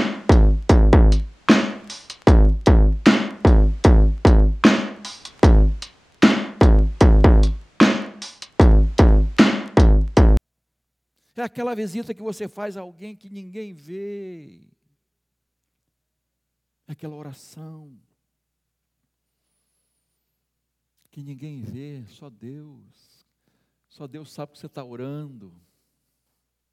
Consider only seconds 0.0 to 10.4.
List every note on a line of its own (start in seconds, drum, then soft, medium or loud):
0.29 kick loud
0.29 closed hi-hat medium
0.69 kick loud
0.69 closed hi-hat medium
0.93 kick loud
1.12 closed hi-hat medium
1.50 snare loud
1.50 closed hi-hat medium
1.90 open hi-hat soft
2.10 closed hi-hat medium
2.27 kick loud
2.27 closed hi-hat medium
2.66 kick medium
2.66 closed hi-hat medium
3.06 snare loud
3.06 closed hi-hat medium
3.45 kick medium
3.45 closed hi-hat medium
3.84 kick loud
3.84 closed hi-hat medium
4.25 kick medium
4.25 closed hi-hat medium
4.65 snare loud
4.65 closed hi-hat medium
5.05 open hi-hat medium
5.25 closed hi-hat soft
5.43 kick loud
5.43 closed hi-hat medium
5.82 closed hi-hat medium
6.23 snare loud
6.23 closed hi-hat medium
6.61 kick loud
6.61 closed hi-hat medium
7.01 kick loud
7.01 closed hi-hat medium
7.24 kick medium
7.43 closed hi-hat medium
7.81 snare loud
7.81 closed hi-hat medium
8.22 open hi-hat soft
8.42 closed hi-hat medium
8.59 kick loud
8.59 closed hi-hat medium
8.98 kick medium
8.98 closed hi-hat medium
9.39 snare loud
9.39 closed hi-hat medium
9.77 kick medium
9.77 closed hi-hat medium
10.17 kick loud
10.17 closed hi-hat medium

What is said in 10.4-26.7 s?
É aquela visita que você faz a alguém que ninguém vê. É aquela oração que ninguém vê, só Deus. Só Deus sabe que você está orando.